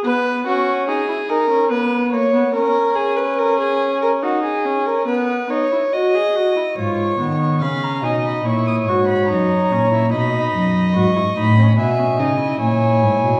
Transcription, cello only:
X:1
M:4/4
L:1/16
Q:1/4=72
K:C#m
V:1 name="Cello" clef=bass
z16 | z16 | G,,2 D,2 C,2 B,,2 ^A,,2 G,,2 F,,2 A,,2 | B,,2 F,,2 G,,2 A,,2 B,,2 C,2 ^A,,2 G,, B,, |]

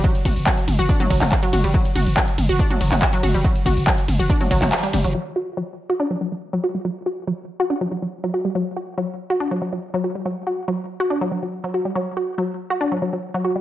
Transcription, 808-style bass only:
X:1
M:4/4
L:1/16
Q:1/4=141
K:D
V:1 name="808-style bass" clef=bass
z2 F,,, F,,, z2 F,,, F,,, z2 F,,, F,,, z2 F,,, F,,, | z2 F,,, F,,, z2 F,,, F,,, z2 F,,, F,,, z2 F,,, F,,, | z2 F,,, F,,, z2 F,,, F,,, z2 F,,, F,,, z2 F,,, F,,, | z16 |
z16 | z16 | z16 | z16 |]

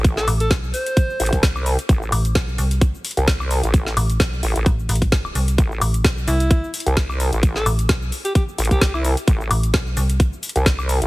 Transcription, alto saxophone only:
X:1
M:4/4
L:1/16
Q:"Swing 16ths" 1/4=130
K:Am
V:1 name="Alto saxophone"
z A z A z2 c6 z4 | z16 | z16 | z6 E4 z6 |
z A z4 z G G z2 G2 E E z | z16 |]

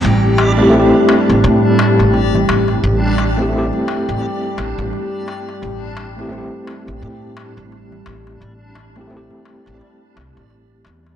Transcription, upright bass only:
X:1
M:4/4
L:1/16
Q:"Swing 16ths" 1/4=86
K:Am
V:1 name="Upright bass" clef=bass
A,,,4- A,,, z2 A,,, A,,3 A,,,3 A,,,2 | A,,,4- A,,, z2 A,,, z2 A,,, A,,, z4 | A,,,4- A,,, z2 A,,, A,,3 A,,,3 A,,,2 | A,,,4- A,,, z2 A,,, z2 C,, A,,,3 E,,2 |]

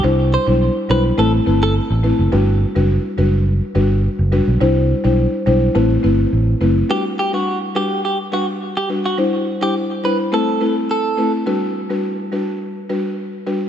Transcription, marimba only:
X:1
M:4/4
L:1/16
Q:1/4=105
K:G
V:1 name="Marimba"
[G,DEc] z2 [G,DEc] z2 [G,DEc] z [A,CEB]2 [A,CEB] z3 [A,CEB] z | [G,DFB] z2 [G,DFB] z2 [G,DFB] z3 [G,DFB] z3 [G,DFB] z | [G,DEc] z2 [G,DEc] z2 [G,DEc] z [A,CEB]2 [A,CEB] z3 [A,CEB] z | [G,DFB] z2 [G,DFB] z2 [G,DFB] z3 [G,DFB] z3 [G,DFB] z |
[G,DEc] z2 [G,DEc] z2 [G,DEc] z [A,CEB]2 [A,CEB] z3 [A,CEB] z | [G,DFB] z2 [G,DFB] z2 [G,DFB] z3 [G,DFB] z3 [G,DFB] z |]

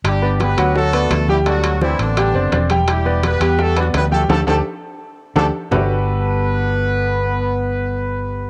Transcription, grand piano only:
X:1
M:4/4
L:1/8
Q:1/4=169
K:G
V:1 name="Grand piano"
z [B,Bd]2 [F,Ff] [F,Ff] [B,Bd]2 [G,Gg] | [G,Ad]2 [Ccd]2 [G,Gg] [Ccd] [Ccd] [G,Gg]- | [G,Gg] [B,Bd]2 [G,Gg] [G,Gg] [B,Bd]2 [G,Gg] | [DGA] [DGA] z4 [DGA] z |
[G,DFGAB]8- | [G,DFGAB]8 |]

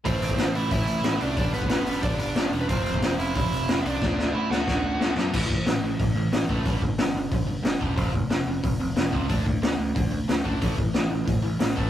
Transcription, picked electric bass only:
X:1
M:4/4
L:1/8
Q:1/4=182
K:Am
V:1 name="Picked electric bass" clef=bass
A,,, A,,, A,,, A,,, A,,, A,,, A,,, C,, | G,,, G,,, G,,, G,,, G,,, G,,, G,,, E,,, | F,,, F,,, F,,, F,,, F,,, F,,, F,,, C,, | D,, D,, D,, D,, D,, D,, D,, ^F,, |
A,,, A,,, A,,, A,,, A,,, A,,, A,,, A,,, | G,,, G,,, G,,, G,,, G,,,2 G,,, E,,, | F,,, F,,, F,,, F,,, F,,, F,,, F,,, ^C,, | D,, D,, D,, D,, D,,2 D,, D,, |
A,,, A,,, A,,, A,,, A,,, A,,, A,,, A,,, |]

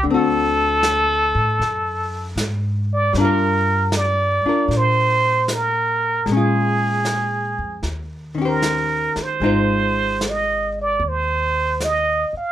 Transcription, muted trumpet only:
X:1
M:4/4
L:1/8
Q:"Swing" 1/4=77
K:Gphr
V:1 name="Muted trumpet"
=A6 z d | B2 d2 c2 B2 | A4 z B2 c- | c2 e d c2 e f |]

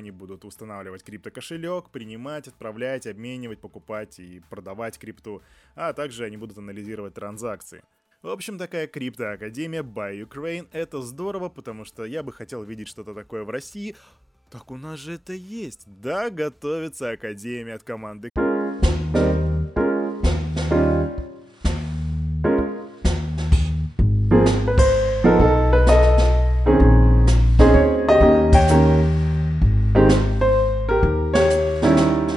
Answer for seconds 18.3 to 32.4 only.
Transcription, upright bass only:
X:1
M:3/4
L:1/8
Q:"Swing" 1/4=128
K:Ab
V:1 name="Upright bass" clef=bass
z2 E,,3 z | z2 E,,3 z | z2 E,,3 z | z2 E,,3 z |
A,,,6 | =B,,,6 | B,,,4 =D,,2 | E,,6 |
A,,,6 | E,,6 |]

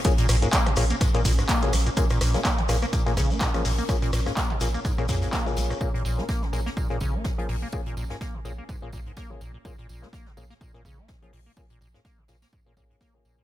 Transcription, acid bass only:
X:1
M:4/4
L:1/16
Q:"Swing 16ths" 1/4=125
K:Bbm
V:1 name="Acid bass" clef=bass
B,, B,, B,, A,, B, B,, B,, B, A,, B,, B,, A,, B, B,, B, B,, | B,, B,, B,, B, B, D, B,, B, B,, B,, D, B, A,, F, B,, B, | B,, B,, B,, A,, B, B,, B,, B, A,, B,, B,, A,, B, B,, B, B,, | B,, B,, B,, B, B, D, B,, B, B,, B,, D, B, A,, F, B,, B, |
B,, B,, B,, A,, B, B,, B,, B, A,, B,, B,, A,, B, B,, B,, B,, | B,, B,, B,, B, B, D, B,, B, B,, B,, D, B, A,, F, B,, B, | B,, B,, B,, A,, B, B,, B,, B, A,, B,, B,, A,, B, B,, B,, B,, |]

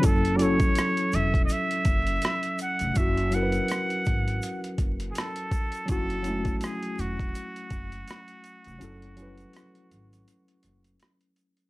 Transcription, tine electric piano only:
X:1
M:4/4
L:1/8
Q:"Swing 16ths" 1/4=82
K:F#m
V:1 name="Tine electric piano"
[F,CEA] [F,CEA]3 z4 | [F,CEF] [F,CE^AB]3 z4 | [F,CEF] [F,A,CE]3 z4 | [F,CEA] [F,CEB]3 z4 |]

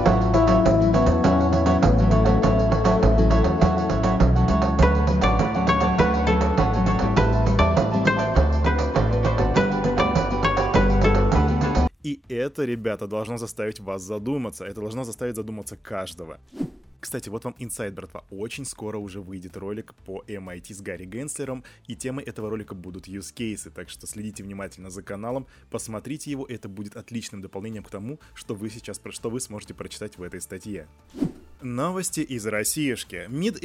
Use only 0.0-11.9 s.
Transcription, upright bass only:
X:1
M:4/4
L:1/16
Q:1/4=101
K:A
V:1 name="Upright bass" clef=bass
A,,,4 A,,,3 E,, E,,4 A,,,4 | A,,,4 A,,,3 E,, E,,2 A,,,2 B,,,2 C,,2 | [K:D] D,,3 A,,, D,,4 D,,4 A,,,3 A,,, | A,,,3 E,, A,,,4 D,,4 A,,,3 ^G,,, |
G,,,3 D,, G,,,4 G,,,4 D,,3 D,, |]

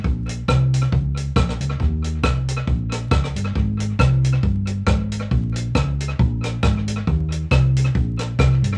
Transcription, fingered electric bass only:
X:1
M:4/4
L:1/8
Q:"Swing" 1/4=136
K:Bbdor
V:1 name="Fingered electric bass" clef=bass
B,,,2 C,,2 D,,2 B,,, D,, | E,,2 C,,2 B,,,2 D,, G,,, | A,,,2 C,,2 G,,,2 A,,,2 | B,,,2 D,,2 B,,,2 A,,,2 |
E,,2 C,,2 B,,,2 C,, G,,, |]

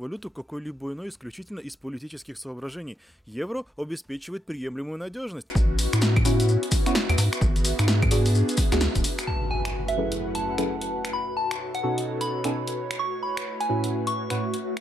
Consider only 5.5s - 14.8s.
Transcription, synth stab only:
X:1
M:4/4
L:1/16
Q:"Swing 16ths" 1/4=129
K:A
V:1 name="Synth stab"
z6 [B,CEF]4- [B,CEF] [B,CEF] z4 | z6 [B,DFG]4- [B,DFG] [B,DFG] z4 | z6 [F,CEGAB]4- [F,CEGAB] [F,CEGAB] z4 | z6 [B,,C^DFA]4- [B,,CDFA] [B,,CDFA] z4 |
z6 [A,,CEFB]4- [A,,CEFB] [A,,CEFB] z4 |]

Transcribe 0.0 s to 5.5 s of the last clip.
валюту какой-либо иной исключительно из политических соображений. Евро обеспечивает приемлемую надежность